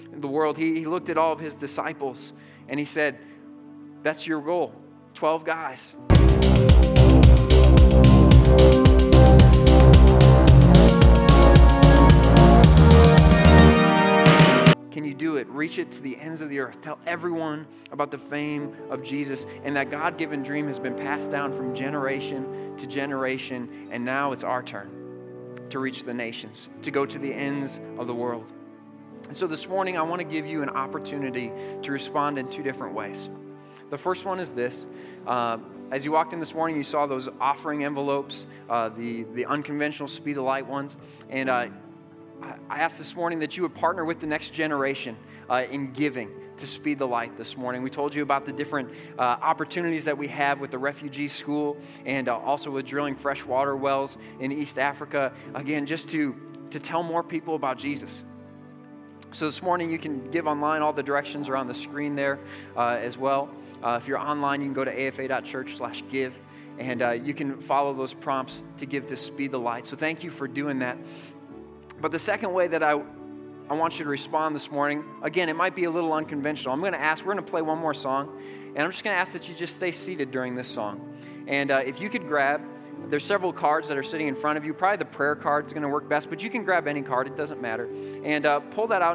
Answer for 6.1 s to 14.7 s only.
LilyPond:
<<
  \new Staff \with { instrumentName = "Analog synth pad" } { \time 4/4 \key c \phrygian \tempo 4 = 111 << { <ees c' g' c''>1~ | <ees c' g' c''>1 | <f des' bes' des''>1 | <g ees' bes' ees''>1 | } \\ { g1~ | g1 | bes1~ | bes1 | } >> }
  \new Staff \with { instrumentName = "Detuned saw bass" } { \clef bass \time 4/4 \key c \phrygian c,8 c,8 c,8 c,8 c,8 c,8 c,8 c,8 | c,8 c,8 c,8 c,8 c,8 c,8 c,8 c,8 | bes,,8 bes,,8 bes,,8 bes,,8 bes,,8 bes,,8 bes,,8 bes,,8 | ees,8 ees,8 ees,8 ees,8 r2 | }
  \new DrumStaff \with { instrumentName = "Drums" } \drummode { \time 4/4 <hh bd toml>16 hh16 hho16 <hh toml>16 <hh bd>16 hh16 <hho toml>16 hh16 <hh bd toml>16 hh16 hho16 hh16 <hh bd>16 hh16 <hho toml>8 | <hh bd toml>16 hh16 hho16 hh16 <hh bd>16 hh16 <hho toml>16 hh16 <hh bd toml>16 hh16 hho16 <hh toml>16 <hh bd>16 hh16 <hho toml>8 | <hh bd toml>16 hh16 <hho toml>16 hh16 <hh bd toml>16 hh16 <hho toml>16 hh16 <hh bd toml>16 hh16 <hho toml>16 hh16 <hh bd toml>16 hh16 <hho toml>8 | <hh bd toml>16 <hh toml>16 <hho toml>16 <hh toml>16 <hh bd toml>16 <hh toml>16 <hho toml>16 <hh toml>16 r4 sn16 sn8 sn16 | }
>>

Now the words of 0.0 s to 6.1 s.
the world. He, he looked at all of his disciples and he said, That's your goal 12 guys.